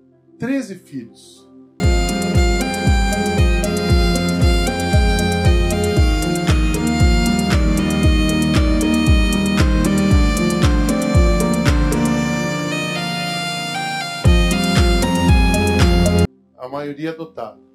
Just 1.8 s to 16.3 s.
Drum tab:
HH |x-xxx-xxx-xxx-xx|x-xxx-xxx-xxx-xx|x-xxx-xxx-xxx-xx|x-xxx-xxx-xxx-xx|
CP |----------------|----------------|----x-------x---|----x-------x---|
BD |o---o---o---o---|o---o---o---o---|o---o---o---o---|o---o---o---o---|

HH |x-xxx-xxx-xxx-xx|----------------|x-xxx-xxx-xxx-xx|
CP |----x-------x---|----------------|----x-------x---|
BD |o---o---o---o---|----------------|o---o---o---o---|